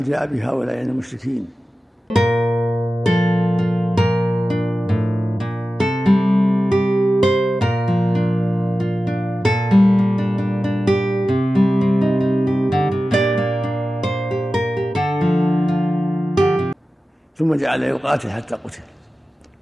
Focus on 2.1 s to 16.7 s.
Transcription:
2.16 A#2 A#4
3.06 F3 A4
3.59 F4
3.97 A#2 A#4
4.50 D4
4.89 A2
5.40 A#2
5.80 C3 A4
6.06 G3
6.72 G4
7.23 C5
7.61 A#2 A#4
7.88 F3
8.15 D4
8.80 F4
9.07 D4
9.45 A#2 A4
9.71 G3
9.99 A#3
10.18 D4
10.38 D4
10.64 D4
10.87 G4
11.29 C3
11.55 G3
11.81 C4
12.01 D#4
12.20 D#4
12.47 G4
12.72 D3
12.92 C3
13.11 A#2 A#3 D4 G4 D5
13.38 A#3
13.64 D4
14.03 C5
14.31 G4
14.54 A#4
14.77 G4
14.95 D3 A4
15.21 F3
15.68 F4
16.37 D3 G4
16.59 C3

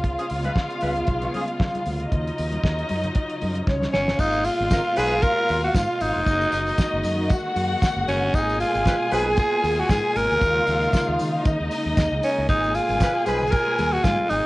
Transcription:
Already playing: C#2 C#3 G#3 B3 F4 F5
0.04 kick, closed hi-hat, low conga
0.19 F3 C#4 G#4, closed hi-hat, muted conga
0.30 C#2, open hi-hat
0.44 G#3 F4 B4, closed hi-hat, high conga
0.56 kick, snare, muted conga
0.70 closed hi-hat
0.81 C#2 G#3 F4 B4, open hi-hat, high conga
0.96 closed hi-hat, low conga
1.07 B1, kick, closed hi-hat, muted conga
1.22 G#3 F4 C#5, closed hi-hat
1.34 F3 C#4 G#4, open hi-hat, high conga
1.48 closed hi-hat
1.60 kick, snare, muted conga, high conga
1.75 closed hi-hat, muted conga, high conga
1.86 D2, open hi-hat
2.00 closed hi-hat
2.11 D#2 F#3 D#4 D#5, kick, closed hi-hat, muted conga, low conga
2.27 closed hi-hat
2.38 D#2, open hi-hat
2.52 closed hi-hat, high conga
2.63 D#2, kick, snare, muted conga
2.79 closed hi-hat
2.89 F#2, open hi-hat, high conga
3.04 closed hi-hat, low conga
3.15 kick, closed hi-hat, muted conga
3.30 closed hi-hat
3.41 F#2, open hi-hat, high conga
3.55 closed hi-hat
3.67 C#2 C#4 C#5, kick, snare, muted conga, high conga
3.82 snare, high conga
3.93 G1 C#4, snare
4.08 snare
4.19 G#1 B2 G#3 A#3 D#4 F4 F5, kick, crash, tambourine
4.33 tambourine
4.44 F4, open hi-hat, tambourine
4.60 G#1
4.70 F3 D#4 A#4, kick, snare, closed hi-hat, tambourine
4.96 B1 F3 D#4 G#4 B4, open hi-hat, tambourine
5.22 A#4, kick, closed hi-hat, tambourine
5.49 D#2, open hi-hat, tambourine
5.63 F#4
5.75 G#2 F4, kick, snare, closed hi-hat, tambourine
6.00 G#1 D#4, open hi-hat, tambourine
6.16 F1
6.26 F#1 D#3 D#4 F#4 D#5, kick, closed hi-hat, tambourine
6.41 tambourine
6.52 F#1, open hi-hat, tambourine
6.67 tambourine
6.78 kick, snare, closed hi-hat, tambourine
6.93 F#1
7.04 F#2, open hi-hat, tambourine
7.30 F#4 F#5, kick, closed hi-hat, tambourine
7.56 F#2, open hi-hat, tambourine
7.82 kick, snare, closed hi-hat, tambourine
7.96 F#1
8.08 F#1 C#4, open hi-hat, tambourine
8.22 G1
8.34 G#1 B2 D#4 F4 G#4 G#5, kick, closed hi-hat, tambourine
8.49 tambourine
8.60 F4, open hi-hat, tambourine
8.75 G#1, tambourine
8.85 F3 D#4 B4, kick, snare, closed hi-hat, tambourine
9.11 B1 F3 D#4 G#4 B4, open hi-hat, tambourine
9.37 G#4, kick, closed hi-hat, tambourine
9.64 D#2, open hi-hat, tambourine
9.79 F#4
9.90 G#2 G#4, kick, snare, closed hi-hat, tambourine
10.16 G#1 A#4, open hi-hat, tambourine
10.31 D2, tambourine
10.41 D#2 C#3 D#4 F4 F5, kick, closed hi-hat, tambourine
10.67 D#2, open hi-hat, tambourine
10.82 tambourine
10.93 kick, snare, closed hi-hat, tambourine
11.09 D#2
11.19 D#3, open hi-hat, tambourine
11.45 D#3 D#4 D#5, kick, closed hi-hat, tambourine
11.60 D#2
11.71 open hi-hat, tambourine
11.86 D#2
11.97 D#2, kick, snare, closed hi-hat, tambourine
12.12 C#2
12.23 C#4, open hi-hat, tambourine
12.38 C#2
12.49 G#1 B2 D#4 F4 G#4 G#5, kick, closed hi-hat, tambourine, muted conga, low conga
12.64 tambourine
12.75 F4, open hi-hat, tambourine
12.89 G#1, tambourine, high conga
13.00 F3 D#4 B4, kick, snare, closed hi-hat, tambourine
13.15 muted conga
13.25 B1 F3 D#4 G#4 B4, open hi-hat, tambourine, high conga
13.41 tambourine, low conga
13.51 A#4, kick, closed hi-hat, tambourine, muted conga
13.67 muted conga
13.78 D#2, open hi-hat, tambourine, high conga
13.92 F#4
14.04 G#2 F4, kick, snare, closed hi-hat, tambourine, high conga
14.20 high conga
14.30 G#1 D#4, open hi-hat, tambourine

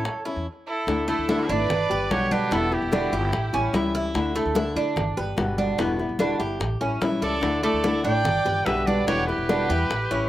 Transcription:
Already playing: A4 C#5
0.05 muted nylon-string guitar stroke, high bongo, high conga
0.25 B3 C#4 E4, high bongo, high conga
0.36 E2
0.68 E4 A4
0.87 D2 D3 A3 D4 E4, high bongo, high conga
1.08 A3 D4 E4 A4, high conga
1.18 D2
1.29 D3 A3 D4 E4, high bongo, high conga
1.49 G#1 A3 D4 E4 B4 D5, high conga
1.70 G1, muted nylon-string guitar stroke, high bongo, high conga, low conga
1.90 G1 G3 B3 G4 B4, high conga
2.11 B1 B2 D3 G3 B3 G4 C#5, high bongo, low bongo, high conga
2.31 D4 G4 B4, high conga
2.51 E1 B2 D3 G3 B3 E4 A4, high bongo, high conga
2.71 G3 B3 E4 G4, high bongo, high conga
2.82 E1
2.92 B2 D3 G3 B3 D4 E4, high bongo, high conga
3.12 G1 G3 B3 E4 G4, high conga
3.32 A1, muted nylon-string guitar stroke, high bongo, high conga
3.53 A1 G3 C#4 E4, high bongo, high conga
3.73 C#2 E3 G3 C#4 E4, high bongo, low bongo, high conga
3.95 E4, high bongo
4.14 D2 D3 A3 D4 E4, high bongo, high conga
4.35 A3 D4 E4, high conga
4.45 D2
4.55 D3 A3 D4 E4, high bongo, high conga
4.76 D3 A3 D4 E4, high conga
4.96 G1, muted nylon-string guitar stroke, high bongo, high conga, low conga
5.17 G1 G3 B3 G4 B4, high conga
5.37 G1 B2 D3 G3 B3 G4, high bongo, low bongo, high conga
5.58 D4, high conga
5.78 E1 B2 D3 G3 B3 E4, high bongo
5.99 G3 B3 E4, high bongo, high conga
6.09 E1
6.19 B2 D3 G3 B3 D4 E4, high bongo, high conga
6.39 G1 G3 B3 E4 G4, high conga
6.60 A1, muted nylon-string guitar stroke, high bongo, high conga
6.81 A1 G3 C#4 E4, high bongo, high conga
7.01 B1 E3 G3 C#4 E4, high bongo, low bongo, high conga
7.22 C#2 E4 A4 D5, high bongo
7.41 D2 D3 A3 D4 E4, high bongo, high conga
7.63 A3 D4 E4 A4 D5, high conga
7.73 D2
7.83 D3 A3 D4 E4, high bongo, high conga
8.04 A1 A3 D4 E4 D5 G5, high conga
8.25 G1, muted nylon-string guitar stroke, high bongo, high conga, low conga
8.45 G1 G3 B3 G4 B4, high conga, low conga
8.66 B1 B2 D3 G3 B3 G4 B4 E5, high bongo, low bongo, high conga
8.87 D4 B4 D5, high conga
9.07 E1 B2 D3 G3 B3 E4 G4 C#5, high bongo, high conga
9.27 G3 B3 E4 G4 B4, high bongo, high conga
9.38 E1
9.49 B2 D3 G3 B3 D4 E4, high bongo, high conga
9.70 E2 G3 B3 E4 G4, high conga
9.90 A1, muted nylon-string guitar stroke, high bongo, high conga
10.11 A1 G3 C#4 E4, high bongo, high conga

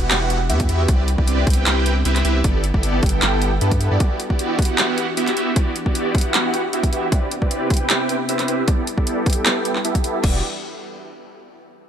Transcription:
Already playing: E3 D4 F#4 G4
0.10 E1 B3 E4 F#4 G4 F#5, clap, closed hi-hat
0.30 closed hi-hat
0.49 E2 B3 E4 F#4 G4 E5, closed hi-hat
0.60 kick, closed hi-hat
0.69 E2 B3 E4 F#4 G4 E5, closed hi-hat
0.88 C2 C3 B3 C4 E4 G4 B4 D5, kick, closed hi-hat
1.08 closed hi-hat
1.18 C2 C4 E4 G4 B4 D5, kick
1.28 closed hi-hat
1.47 C2 C4 E4 G4 B4 G5, kick, closed hi-hat
1.50 closed hi-hat
1.53 closed hi-hat
1.66 C2 C4 E4 G4 B4 G5, clap, closed hi-hat
1.86 closed hi-hat
2.05 C2 C4 E4 G4 B4 E5, closed hi-hat
2.16 clap, closed hi-hat
2.25 C2 C4 E4 G4 B4 E5, closed hi-hat
2.44 G1 G3 B3 E4 G4 A4 B4 D5, kick, closed hi-hat
2.64 closed hi-hat
2.74 G1 B3 E4 G4 A4 D5, kick
2.83 closed hi-hat
3.03 G1 B3 E4 G4 A4 G5, kick, closed hi-hat
3.06 closed hi-hat
3.09 closed hi-hat
3.22 G1 B3 E4 G4 A4 G5, clap, closed hi-hat
3.42 closed hi-hat
3.61 G2 B3 E4 G4 A4 B4, closed hi-hat
3.72 kick, closed hi-hat
3.81 closed hi-hat
3.91 G2 B3 E4 G4 A4 D5
4.00 E3 B3 D4 E4 F#4 G4 D5, kick, closed hi-hat
4.20 closed hi-hat
4.30 B3 E4 F#4 G4 D5, kick
4.39 closed hi-hat
4.59 B3 E4 F#4 G4 F#5, kick, closed hi-hat
4.62 closed hi-hat
4.65 closed hi-hat
4.78 B3 E4 F#4 G4 F#5, clap, closed hi-hat
4.98 closed hi-hat
5.17 B3 E4 F#4 G4 E5, closed hi-hat
5.28 clap, closed hi-hat
5.37 B3 E4 F#4 G4 E5, closed hi-hat
5.56 B3 E4 F#4 G4 D5, kick, closed hi-hat
5.76 closed hi-hat
5.86 B3 E4 F#4 G4 D5, kick
5.95 closed hi-hat
6.15 B3 E4 F#4 G4 F#5, kick, closed hi-hat
6.18 closed hi-hat
6.21 closed hi-hat
6.34 B3 E4 F#4 G4 F#5, clap, closed hi-hat
6.54 closed hi-hat
6.73 B3 E4 F#4 G4 E5, closed hi-hat
6.83 kick, closed hi-hat
6.92 B3 E4 F#4 G4 E5, closed hi-hat
7.12 C3 B3 C4 E4 G4 B4 D5, kick, closed hi-hat
7.31 closed hi-hat
7.42 C4 E4 G4 B4 D5, kick
7.51 closed hi-hat
7.70 C4 E4 G4 B4 G5, kick, closed hi-hat
7.74 closed hi-hat
7.77 closed hi-hat
7.90 C4 E4 G4 B4 G5, clap, closed hi-hat
8.09 closed hi-hat
8.29 C4 E4 G4 B4 E5, closed hi-hat
8.39 clap, closed hi-hat
8.48 C4 E4 G4 B4 E5, closed hi-hat
8.68 G3 B3 E4 G4 A4 B4 D5, kick, closed hi-hat
8.87 closed hi-hat
8.98 B3 E4 G4 A4 D5, kick
9.07 closed hi-hat
9.26 B3 E4 G4 A4 G5, kick, closed hi-hat
9.30 closed hi-hat
9.33 closed hi-hat
9.46 B3 E4 G4 A4 G5, clap, closed hi-hat
9.65 closed hi-hat
9.76 clap
9.85 B3 E4 G4 A4 E5, closed hi-hat
9.95 kick, closed hi-hat
10.04 B3 E4 G4 A4 E5, closed hi-hat
10.24 E1 B3 E4 F#4 G4 D5, kick, crash

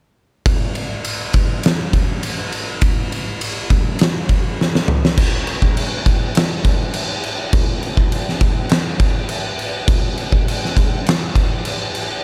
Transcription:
0.46 kick, ride
0.75 ride
1.05 ride
1.33 kick, ride
1.63 snare, ride
1.93 kick, ride
2.23 ride
2.52 ride
2.82 kick, ride
3.12 ride
3.41 ride
3.70 kick, ride
3.99 snare, ride
4.29 kick, ride
4.61 snare
4.75 snare
4.88 mid tom
5.05 snare
5.17 kick, crash
5.47 crash
5.62 kick
5.77 crash
6.06 kick, crash
6.35 snare, crash
6.64 kick, crash
6.94 crash
7.23 crash
7.53 kick, crash
7.83 crash
7.97 kick
8.12 crash
8.29 snare
8.41 kick, crash
8.69 snare, crash
9.00 kick, crash
9.29 crash
9.59 crash
9.88 kick, crash
10.17 crash
10.32 kick
10.48 crash
10.65 snare
10.77 kick, crash
11.06 snare, crash
11.35 kick, crash
11.65 crash
11.95 crash

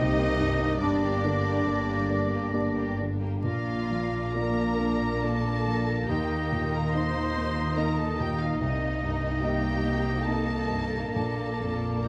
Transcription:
Already playing: C2 G2 C3 A#3 D#4 G4 D#5 A#6
0.00 C4 D#4 D#5
0.19 A#3 C4
0.40 G2 C4 D#4
0.61 A#3 C4
0.80 G1 G2 A#3 D4 G4 D5 A#6
1.04 A#3 G4
1.24 D3 D4
1.47 A#3 G4
1.66 G1 G2 A#3 D4 G4 D5
1.88 A#3 G4
2.10 A#3 D4
2.31 A#3 G4
2.52 G1 G2 A#3 D4 G4 D5
2.76 A#3 G4
2.99 D3 D4
3.20 A#3 G4
3.42 A#1 A#2 A#3 D4 F4 D5 F5 A#6
3.90 F3
4.35 A#3 F4 A#4 D5 A#5
4.80 A#3
5.22 A#3 F4 A4 D5 A5
5.66 F3
6.07 D#2 D#3 D#4 G4 D#5 G5
6.52 A#2
6.73 A#4 A#5
6.93 A#3 D#4 C5 D#5 C6
7.37 A#3
7.77 A#3 D#4 A#4 D#5 A#5
7.98 A4 A5
8.19 A#2 G4 G5
8.39 F4 F5
8.59 C2 C3 A#3 D#4 D#5 A#6
9.03 G2
9.41 A#3 D#4 G4 D#5 G5
9.85 A#3
10.23 A#3 A4 A5
10.27 D#4 D#5
10.70 G2
11.14 A#1 A#2 D4 F4 A4 D5 A5
11.60 F2
12.04 A#3 A#5

